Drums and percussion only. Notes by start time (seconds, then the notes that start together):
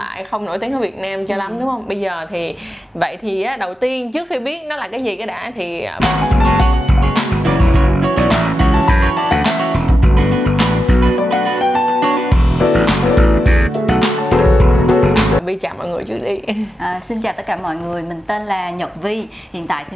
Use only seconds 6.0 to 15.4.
6.03 snare, clap, closed hi-hat
6.31 kick, closed hi-hat
6.60 kick, closed hi-hat
6.88 kick, closed hi-hat
7.02 closed hi-hat
7.17 snare, clap, closed hi-hat
7.46 open hi-hat
7.60 kick, closed hi-hat
7.74 kick, closed hi-hat
8.03 closed hi-hat
8.32 snare, clap, closed hi-hat
8.60 kick, closed hi-hat
8.89 kick, closed hi-hat
9.17 closed hi-hat
9.31 closed hi-hat
9.46 snare, clap, closed hi-hat
9.74 open hi-hat
9.89 kick, closed hi-hat
10.03 kick, closed hi-hat
10.32 closed hi-hat
10.60 snare, clap, closed hi-hat
10.89 kick, open hi-hat
12.32 kick, closed hi-hat, crash
12.60 closed hi-hat
12.89 snare, clap, closed hi-hat
13.17 kick, closed hi-hat
13.46 kick, closed hi-hat
13.74 closed hi-hat
13.88 closed hi-hat
14.03 snare, clap, closed hi-hat
14.32 open hi-hat
14.46 kick, closed hi-hat
14.60 kick, closed hi-hat
14.89 closed hi-hat
15.17 snare, clap, closed hi-hat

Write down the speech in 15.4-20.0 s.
vi chào mọi người trước đi. À, xin chào tất cả mọi người mình tên là nhật vi hiện tại thì